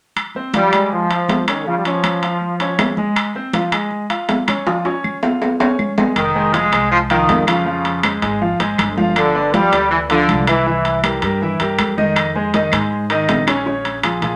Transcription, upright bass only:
6.16 6.69 F1 medium
6.72 7.25 C2 medium
7.28 8.16 F2 medium
8.22 8.57 G#1 medium
8.60 8.77 G#1 medium
8.78 9.66 G1 medium
9.73 10.25 D2 medium
10.28 11.16 C2 medium
11.22 11.57 G2 medium
11.60 11.77 G2 medium
11.78 12.66 F2 medium
12.72 13.25 G#2 medium
13.29 14.17 A#1 medium
14.22 14.35 A#2 medium

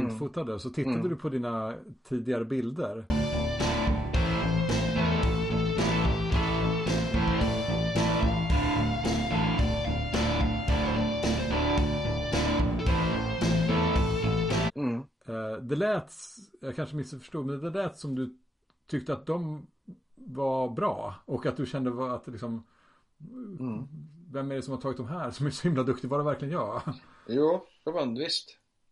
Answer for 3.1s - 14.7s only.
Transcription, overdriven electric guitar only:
3.10 3.30 D2 medium
3.10 3.30 A2 medium
3.32 3.57 D2 medium
3.32 3.57 A2 medium
3.59 3.85 D2 medium
3.59 3.85 A2 medium
3.59 3.86 D3 loud
3.87 4.11 D2 medium
3.87 4.12 A2 medium
4.13 4.39 A2 medium
4.13 4.40 E3 medium
4.13 4.40 A3 medium
4.42 4.66 A2 medium
4.42 4.67 E3 medium
4.69 4.94 A2 medium
4.69 4.94 E3 medium
4.96 5.22 A2 medium
4.96 5.22 E3 medium
4.96 5.22 A3 medium
5.23 5.48 A2 medium
5.23 5.48 E3 medium
5.51 5.76 A2 medium
5.51 5.76 E3 medium
5.78 6.03 A2 medium
5.78 6.04 E3 medium
5.78 6.04 A3 medium
6.05 6.30 A2 medium
6.05 6.30 E3 medium
6.33 6.58 A2 medium
6.33 6.59 E3 medium
6.33 6.59 A3 loud
6.61 6.85 A2 medium
6.61 6.85 E3 medium
6.87 7.11 A2 medium
6.87 7.11 E3 medium
7.14 7.40 A2 medium
7.14 7.40 E3 medium
7.14 7.40 A3 loud
7.42 7.66 A2 medium
7.42 7.66 E3 medium
7.69 7.93 A2 medium
7.69 7.94 E3 medium
7.96 8.21 A2 medium
7.96 8.22 E3 medium
7.96 8.22 A3 medium
8.24 8.48 A2 medium
8.24 8.48 E3 medium
8.50 8.76 D2 medium
8.50 8.76 A2 medium
8.50 8.77 D3 medium
8.77 9.02 D2 medium
8.77 9.02 A2 medium
9.04 9.29 D2 medium
9.04 9.29 A2 medium
9.31 9.57 D2 medium
9.31 9.58 A2 medium
9.31 9.58 D3 loud
9.60 9.84 D2 medium
9.60 9.84 A2 medium
9.87 10.11 D2 medium
9.87 10.11 A2 medium
10.13 10.39 D2 medium
10.13 10.39 A2 medium
10.13 10.40 D3 medium
10.40 10.65 D2 medium
10.40 10.66 A2 medium
10.67 10.94 D2 medium
10.67 10.94 A2 medium
10.67 10.94 D3 medium
10.95 11.20 D2 medium
10.95 11.20 A2 medium
11.23 11.48 D2 medium
11.23 11.48 A2 medium
11.50 11.76 D2 medium
11.50 11.76 A2 medium
11.50 11.76 D3 medium
11.78 12.02 D2 medium
11.78 12.02 A2 medium
12.05 12.29 D2 medium
12.05 12.30 A2 medium
12.32 12.58 D2 medium
12.32 12.58 A2 medium
12.32 12.58 D3 medium
12.60 12.84 D2 medium
12.60 12.84 A2 medium
12.87 13.13 A2 medium
12.87 13.13 E3 medium
12.87 13.13 A3 medium
13.14 13.39 A2 medium
13.14 13.39 E3 medium
13.42 13.66 A2 medium
13.42 13.66 E3 medium
13.69 13.94 A2 medium
13.69 13.95 E3 medium
13.69 13.95 A3 medium
13.97 14.21 A2 medium
13.97 14.21 E3 medium
14.24 14.48 A2 medium
14.24 14.48 E3 medium
14.50 14.70 A2 medium
14.50 14.70 E3 medium
14.50 14.70 A3 medium

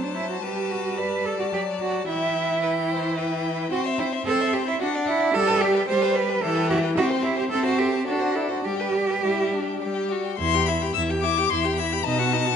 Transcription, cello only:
0.02 0.15 D4 medium
0.15 0.29 E4 medium
0.30 0.42 F#4 medium
0.43 0.72 G4 medium
0.70 0.99 F#4 medium
0.97 1.26 B4 medium
1.25 1.39 A4 medium
1.39 1.45 F#4 medium
1.53 1.61 G4 medium
1.80 2.07 F#4 medium
2.08 3.68 E4 medium
3.71 3.79 F#4 medium
3.98 4.06 E4 medium
4.25 4.54 A4 medium
4.53 4.66 G4 medium
4.67 4.79 E4 medium
4.80 4.88 F#4 medium
5.07 5.35 E4 medium
5.33 5.62 A4 loud
5.61 5.87 G4 medium
5.88 6.16 C5 loud
6.15 6.44 B4 medium
6.42 6.69 A4 medium
6.69 6.77 G4 medium
6.97 7.05 F#4 loud
7.23 7.37 E4 medium
7.37 7.43 G4 medium
7.50 7.64 A4 medium
7.65 7.80 F#4 medium
7.78 8.06 G4 medium
8.06 8.37 F#4 medium
8.35 8.49 E4 medium
8.51 8.66 F#4 medium
8.64 9.81 G4 medium
10.39 10.88 E2 medium
10.94 11.43 E2 medium
11.50 11.98 E2 medium
12.05 12.53 B2 medium

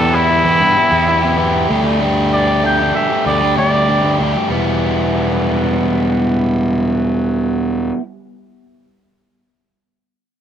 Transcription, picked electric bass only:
0.00 0.41 E2 medium
0.44 0.59 E2 medium
0.60 0.74 G2 medium
0.91 1.65 E2 medium
1.70 2.91 D2 medium
3.26 3.55 D2 medium
3.58 4.02 D2 medium
4.03 4.18 D2 medium
4.20 4.34 D2 medium
4.50 7.91 E1 medium

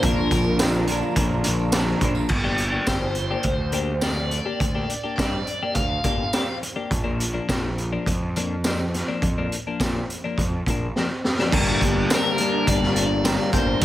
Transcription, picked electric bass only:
0.03 0.26 A#1 loud
0.31 1.01 A#1 loud
1.17 1.40 A#1 loud
1.47 1.93 A#1 loud
2.01 2.25 A#1 medium
2.30 2.77 G1 medium
2.88 3.34 G1 medium
3.45 4.38 D2 medium
4.60 4.83 D2 medium
5.18 5.41 G2 medium
5.75 5.99 D2 loud
6.05 6.28 G1 medium
6.91 7.38 A#1 medium
7.49 7.96 A#1 medium
8.07 9.01 F2 medium
9.22 9.46 F2 medium
9.80 10.03 A#2 medium
10.39 10.61 F2 loud
10.67 10.90 A#1 medium
11.53 11.76 G1 loud
11.82 12.05 G1 loud
12.68 13.37 G1 loud
13.54 13.77 G1 loud

